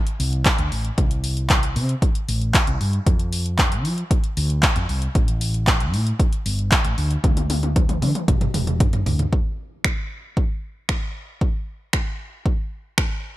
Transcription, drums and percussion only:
0.07 closed hi-hat
0.20 open hi-hat
0.33 closed hi-hat
0.45 kick, clap, closed hi-hat
0.58 closed hi-hat
0.72 open hi-hat
0.85 closed hi-hat
0.98 kick, closed hi-hat
1.11 closed hi-hat
1.24 open hi-hat
1.37 closed hi-hat
1.50 kick, clap, closed hi-hat
1.63 closed hi-hat
1.76 open hi-hat
1.89 closed hi-hat
2.02 kick, closed hi-hat
2.15 closed hi-hat
2.29 open hi-hat
2.42 closed hi-hat
2.54 kick, clap, closed hi-hat
2.67 closed hi-hat
2.81 open hi-hat
2.93 closed hi-hat
3.06 kick, closed hi-hat
3.19 closed hi-hat
3.32 open hi-hat
3.46 closed hi-hat
3.59 kick, clap, closed hi-hat
3.72 closed hi-hat
3.85 open hi-hat
3.98 closed hi-hat
4.11 kick, closed hi-hat
4.24 closed hi-hat
4.37 open hi-hat
4.50 closed hi-hat
4.63 kick, clap, closed hi-hat
4.76 closed hi-hat
4.89 open hi-hat
5.02 closed hi-hat
5.15 kick, closed hi-hat
5.28 closed hi-hat
5.41 open hi-hat
5.54 closed hi-hat
5.67 kick, clap, closed hi-hat
5.80 closed hi-hat
5.94 open hi-hat
6.07 closed hi-hat
6.20 kick, closed hi-hat
6.33 closed hi-hat
6.46 open hi-hat
6.59 closed hi-hat
6.72 kick, clap, closed hi-hat
6.85 closed hi-hat
6.98 open hi-hat
7.11 closed hi-hat
7.24 kick, closed hi-hat, high tom
7.37 closed hi-hat, high tom
7.50 open hi-hat, high tom
7.63 closed hi-hat, high tom
7.76 kick, closed hi-hat, mid tom
7.89 closed hi-hat, mid tom
8.02 open hi-hat, mid tom
8.15 closed hi-hat, mid tom
8.28 kick, closed hi-hat, mid tom
8.41 closed hi-hat, mid tom
8.54 mid tom, open hi-hat
8.67 closed hi-hat, mid tom
8.80 kick, closed hi-hat, floor tom
8.93 closed hi-hat, floor tom
9.06 floor tom, open hi-hat
9.19 closed hi-hat, floor tom
9.33 kick
9.84 finger snap, kick
10.37 kick
10.89 finger snap, kick
11.41 kick
11.93 finger snap, kick
12.46 kick
12.98 finger snap, kick

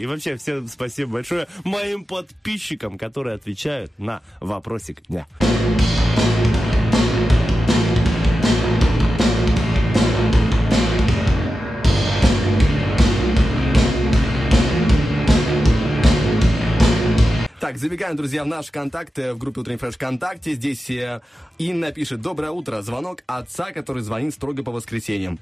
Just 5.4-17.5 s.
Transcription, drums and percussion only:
5.41 snare, crash
5.79 kick, crash
5.98 kick
6.16 snare, crash
6.45 kick
6.54 kick, crash
6.73 kick
6.92 snare, crash
7.30 kick, crash
7.49 kick
7.67 snare, crash
7.96 kick
8.06 kick, crash
8.25 kick
8.42 snare, crash
8.81 kick, crash
9.00 kick
9.18 snare, crash
9.47 kick
9.56 kick, crash
9.76 kick
9.94 snare, crash
10.33 kick, crash
10.52 kick
10.70 snare, crash
10.99 kick
11.08 kick, crash
11.27 kick
11.85 kick, crash
12.22 kick, snare, crash
12.60 kick, crash
12.98 kick, snare, crash
13.37 kick, crash
13.75 kick, snare, crash
14.13 kick, crash
14.51 kick, snare, crash
14.89 kick, crash
15.28 kick, snare, crash
15.66 kick, crash
16.03 kick, snare, crash
16.41 kick, crash
16.80 kick, snare, crash
17.18 kick, crash

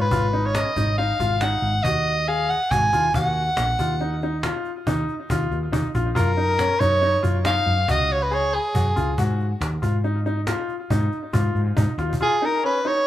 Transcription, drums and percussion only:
0.11 cajon bass
0.33 cajon slap
0.55 cajon slap
0.76 cajon bass
0.98 cajon slap
1.20 cajon bass
1.41 cajon slap
1.63 cajon slap
1.85 cajon bass
2.06 cajon slap
2.27 cajon slap
2.49 cajon slap
2.71 cajon bass
2.93 cajon bass
3.14 cajon bass
3.36 cajon slap
3.57 cajon slap
3.79 cajon bass, cajon slap
4.00 cajon slap
4.22 cajon slap
4.43 cajon slap
4.65 cajon slap
4.87 cajon bass
5.08 cajon slap
5.30 cajon bass
5.51 cajon slap
5.73 cajon bass
5.95 cajon bass, cajon slap
6.16 cajon bass
6.38 cajon slap
6.59 cajon slap
6.81 cajon bass
7.02 cajon slap
7.23 cajon bass, cajon slap
7.45 cajon slap
7.67 cajon slap
7.88 cajon bass, cajon slap
8.10 cajon slap
8.31 cajon slap
8.53 cajon slap
8.75 cajon bass
8.97 cajon bass
9.18 cajon bass
9.40 cajon slap
9.62 cajon slap
9.83 cajon bass
10.04 cajon slap
10.26 cajon slap
10.47 cajon slap
10.69 cajon slap
10.90 cajon bass
11.12 cajon slap
11.34 cajon bass
11.55 cajon slap
11.77 cajon bass
11.99 cajon slap
12.13 cajon bass

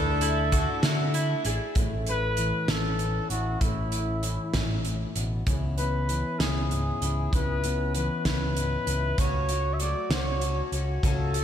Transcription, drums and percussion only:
0.21 closed hi-hat
0.52 kick, closed hi-hat
0.83 snare, closed hi-hat
1.14 closed hi-hat
1.45 closed hi-hat
1.75 kick, closed hi-hat
2.07 closed hi-hat
2.37 closed hi-hat
2.68 snare, closed hi-hat
2.99 closed hi-hat
3.30 closed hi-hat
3.61 kick, closed hi-hat
3.92 closed hi-hat
4.23 closed hi-hat
4.54 kick, snare, closed hi-hat
4.85 closed hi-hat
5.16 closed hi-hat
5.47 kick, closed hi-hat
5.78 closed hi-hat
6.09 closed hi-hat
6.40 snare, closed hi-hat
6.71 closed hi-hat
7.02 closed hi-hat
7.33 kick, closed hi-hat
7.64 closed hi-hat
7.95 closed hi-hat
8.25 kick, snare, closed hi-hat
8.57 closed hi-hat
8.87 closed hi-hat
9.18 kick, closed hi-hat
9.49 closed hi-hat
9.80 closed hi-hat
10.11 snare, closed hi-hat
10.41 closed hi-hat
10.72 closed hi-hat
11.03 kick, closed hi-hat
11.34 closed hi-hat

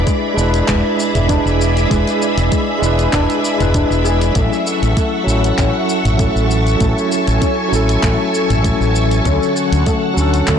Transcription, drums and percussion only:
0.07 kick, closed hi-hat, shaker
0.38 shaker
0.54 closed hi-hat, shaker
0.68 kick, clap, closed hi-hat, shaker
1.00 shaker
1.15 closed hi-hat, mid tom, shaker
1.29 kick, closed hi-hat, shaker
1.47 shaker
1.61 shaker
1.77 closed hi-hat, shaker
1.91 kick, closed hi-hat, shaker
2.07 closed hi-hat, shaker
2.22 shaker
2.38 closed hi-hat, shaker
2.52 kick, closed hi-hat, shaker
2.83 shaker
2.99 closed hi-hat, shaker
3.13 kick, clap, closed hi-hat, shaker
3.30 closed hi-hat, shaker
3.45 shaker
3.60 closed hi-hat, mid tom, shaker
3.74 kick, closed hi-hat, shaker
3.92 shaker
4.05 shaker
4.21 closed hi-hat, shaker
4.35 kick, closed hi-hat, shaker
4.53 shaker
4.67 shaker
4.83 closed hi-hat, shaker
4.97 kick, closed hi-hat, shaker
5.28 shaker
5.44 closed hi-hat, shaker
5.58 kick, clap, closed hi-hat, shaker
5.89 shaker
6.05 closed hi-hat, mid tom, shaker
6.19 kick, closed hi-hat, shaker
6.37 shaker
6.51 shaker
6.67 closed hi-hat, shaker
6.80 kick, closed hi-hat, shaker
6.98 shaker
7.12 shaker
7.27 closed hi-hat, shaker
7.42 kick, closed hi-hat, shaker
7.73 shaker
7.89 closed hi-hat, shaker
8.03 kick, clap, closed hi-hat, shaker
8.34 shaker
8.50 closed hi-hat, mid tom, shaker
8.64 kick, closed hi-hat, shaker
8.82 shaker
8.96 shaker
9.11 closed hi-hat, shaker
9.25 kick, closed hi-hat, shaker
9.43 shaker
9.56 shaker
9.73 closed hi-hat, shaker
9.86 kick, closed hi-hat, shaker
10.18 shaker
10.34 closed hi-hat, shaker
10.47 kick, clap, closed hi-hat, shaker

